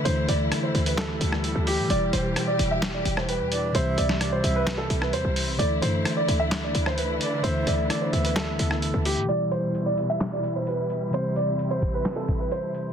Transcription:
Already playing: D3 E3 A3 E4 A4
0.03 D2 D3 E3 G3 A3 E4 C5, closed hi-hat
0.08 A4
0.28 D2 D5, closed hi-hat
0.52 cross-stick, closed hi-hat
0.63 C5
0.75 D2, closed hi-hat
0.86 B4, closed hi-hat
0.98 A4, snare, clap, closed hi-hat
1.21 D2, closed hi-hat
1.32 cross-stick
1.44 closed hi-hat
1.55 D2
1.67 G4, open hi-hat
1.79 A2
1.87 E1 B2 E3 G3 E4 G4 D5, closed hi-hat
1.92 G4
2.13 E1 C5, closed hi-hat
2.36 cross-stick, closed hi-hat
2.47 D5
2.59 E1, closed hi-hat
2.71 E5
2.82 snare, clap, closed hi-hat
2.94 D5
3.05 E1, closed hi-hat
3.17 C5, cross-stick
3.29 B4, closed hi-hat
3.40 E2
3.52 D5, closed hi-hat
3.72 C2 C3 E3 G3 C4 E4 C5 E5, closed hi-hat
3.77 G4
3.98 C2 D5, closed hi-hat
4.09 snare
4.21 D5, cross-stick, closed hi-hat
4.32 C5
4.44 C2 E5, closed hi-hat
4.56 B4
4.67 snare, clap, closed hi-hat
4.78 A4
4.90 C2, closed hi-hat
5.02 B4, cross-stick
5.13 E2 C5, closed hi-hat
5.25 C2
5.36 open hi-hat
5.48 B1
5.57 D2 D3 E3 A3 E4 D5, closed hi-hat
5.62 A4
5.82 F#2 C5, closed hi-hat
6.05 cross-stick, closed hi-hat
6.17 D5
6.28 D2, closed hi-hat
6.40 E5
6.52 snare, clap, closed hi-hat
6.64 D5
6.75 D2, closed hi-hat
6.86 C5, cross-stick
6.98 B4, closed hi-hat
7.21 D5, closed hi-hat
7.42 D2 D3 E3 A3 B3 E4 C5 E5, closed hi-hat
7.46 A4
7.67 D2 D5, closed hi-hat
7.90 D5, cross-stick, closed hi-hat
8.02 C5
8.12 D2 E5, closed hi-hat
8.25 B4, closed hi-hat
8.36 A4, snare, clap, closed hi-hat
8.59 D2, closed hi-hat
8.71 cross-stick
8.82 closed hi-hat
8.94 D2
9.05 G4, open hi-hat
9.17 A2
9.26 B2 E3 G3 E4 D5, closed hi-hat
9.31 G4
9.51 C5, closed hi-hat
9.75 closed hi-hat
9.86 D5
9.98 closed hi-hat
10.10 E5
10.21 snare, clap, closed hi-hat
10.33 D5
10.44 closed hi-hat
10.56 C5
10.67 B4, closed hi-hat
10.90 closed hi-hat
11.11 C3 E3 G3 C4 C5, closed hi-hat
11.15 G4
11.36 D5, closed hi-hat
11.59 closed hi-hat
11.71 C5
11.82 kick, closed hi-hat
11.94 B4
12.05 snare, clap, closed hi-hat
12.16 A4
12.28 kick, closed hi-hat
12.40 B4
12.51 C5, closed hi-hat
12.75 closed hi-hat

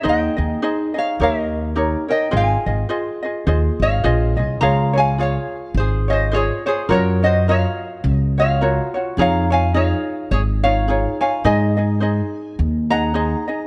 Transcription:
0.03 D#2 D#4 G#4 C5 D#5
0.09 D#5 G5
0.37 D#2 D#4 G#4 D#5
0.62 D#4 G#4 C5 D#5
0.94 D#4 G#4 D#5
0.98 C#5 F5
1.20 D#2 D#4 G4 A#4 C#5 E5
1.40 D#5
1.76 D#4 G4 A#4 C#5
2.08 D#4 A#4 C#5 D#5 G5
2.31 G#1 F4 G#4 C5 D#5
2.36 F5 G#5
2.66 G#1 F4 G#4 D#5
2.89 F4 G#4 C5 D#5
3.23 F4 G#4 D#5
3.47 D#2 F4 G#4 C5 D#5
3.80 G#1 C#5 F5
4.04 A#1 F4 G#4 C5 D#5
4.37 C2 F4 G#4 D#5
4.42 D#5
4.61 C#2 F4 G#4 C5 C#5 F5 A#5
4.93 F4 G#4 C#5
4.98 F5 G#5
5.18 F4 G#4 C#5 F5
5.22 C#5
5.74 G#1 C5
5.80 G#4
6.08 F4 G#4 C#5 D#5
6.13 C5
6.32 F4 G#4 C5 C#5
6.36 G#4
6.66 F4 G#4 C5 C#5
6.89 F#2 F4 F#4 A#4 C#5
6.94 A#4
7.23 F4 F#4 C5 C#5 D#5
7.48 F4 F#4 A#4 C#5 F5
8.04 C#2
8.15 D#5
8.38 F4 F#4 C#5 F5
8.61 F4 F#4 A#4 C#5
8.94 F4 F#4 C#5
9.17 F2 D#4 F4 G#4 C#5 A#5
9.21 F5
9.50 D#4 F4 C#5 F5 G#5
9.74 D#4 F4 G#4 C#5 F5
10.31 G#1 G#4 C#5
10.64 D#4 F4 C#5 F5
10.88 D#4 F4 G#4 C#5
11.21 D#4 F4 C#5 F5 G#5
11.44 G#2 D#4 G#4 C5 D#5 G#5
11.77 D#4 G#4 D#5
12.00 D#4 G#4 C5 D#5
12.59 D#2
12.90 D#4 G#4 D#5 F#5 A#5
13.14 D#4 G#4 C5 D#5
13.48 D#4 G#4 D#5

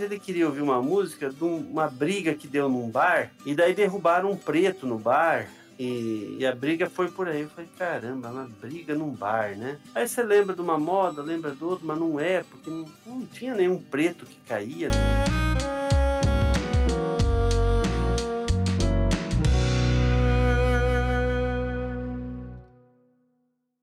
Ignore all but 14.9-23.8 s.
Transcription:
Already playing: G#1 D#3 G#3 A#3 B3 C#4 F#4
14.93 closed hi-hat
15.26 A#1 D#4, snare, closed hi-hat
15.55 C4
15.60 C#4, closed hi-hat
15.90 kick, closed hi-hat
16.21 G#1 D#3 G#3 A#3 B3, kick, closed hi-hat
16.25 C#4 F#4
16.41 kick
16.54 B3, snare, closed hi-hat
16.73 kick, closed hi-hat
16.86 E3 F#3 A#3 C#4 F#4, closed hi-hat
17.19 F#1, kick, closed hi-hat
17.51 closed hi-hat
17.82 A#1 E3 F#3 A#3 C#4, snare, closed hi-hat
17.86 F#4
18.18 closed hi-hat
18.48 F#2, closed hi-hat
18.66 snare, closed hi-hat
18.78 F#1 E3 F#3 A#3 C#4 E4, closed hi-hat
19.11 snare, closed hi-hat
19.31 A#1, closed hi-hat
19.38 D#3 A#4
19.45 B1 B3, kick, crash
19.49 C#4
19.54 F#4

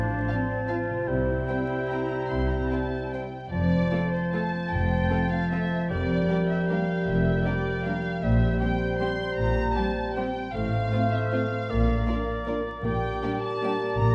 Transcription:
Already playing: A1 A2 F3 C4 D4 F4 A4 C5 F5 A5
0.27 F3 C4 C5 D5 F5 A5
0.67 F3 C4 F4 C5 F5 A5
0.90 C3
0.94 C4
0.98 G4
1.03 C5
1.07 C2 C3 G3 E4 C5 E5 G5
1.48 G3 C4 C5 G5
1.91 G3 C4 C5 G5 A#5
2.30 C2 C3 C6
2.50 A#5
2.70 G3 C4 C5 G5 A5
3.12 G3 C4 C5 G5
3.51 F1 F2 F3 C5 D5 A5
3.72 C4
3.91 A3 C4 F4 A4
4.13 C5
4.33 A3 C4 F4 A4 A5
4.53 C4
4.71 F1 F2 F3 G5
4.91 F4
5.10 A3 C4 F4 A4
5.31 C5 F5
5.51 A3 C4 F4 A4 E5
5.71 C4
5.90 F1 F2 F3 G3 A#4 D5 G5
6.09 D4
6.29 G3 A#3 D4 G4 A#4
6.49 A#4 E5
6.69 G3 A#3 D4 G4 A#4 F5
6.88 D4
7.07 F1 F2 F3 E5
7.26 F4
7.45 G3 A#3 D4 G4 A#4 D5
7.66 A#4
7.86 G3 A#3 D4 G4 A#4 F5
8.05 D4
8.23 A#1 A#2 G3 C5 E5 G5
8.41 C4
8.61 G3 C4 G4 C5 G5
8.81 C5
9.01 G3 C4 G4 C5 C6
9.20 C4
9.37 A#1 A#2 A#5
9.56 A#3
9.76 G3 C4 G4 C5 A5
9.97 C5
10.16 G3 C4 G4 C5 G5
10.36 C4
10.54 A1 A2 A3 C5 F5
10.73 C4
10.92 A3 C4 F4 C5
11.12 C5 E5
11.31 A3 C4 F4 C5 F5
11.51 C4
11.69 A#1 A#2 A#3 A#4 D5
11.88 D4
12.07 A#3 D4 F4 A#4 D5
12.27 A#4
12.47 A#3 D4 F4 A#4 D5
12.66 D4
12.84 A#1 A#2 A#3 G4 D5 G5
13.03 D4
13.22 G3 A#3 D4 G4 D5
13.42 G4 A5
13.62 G3 A#3 D4 G4 D5
13.81 A#3
13.99 A#1 A#2 A#5

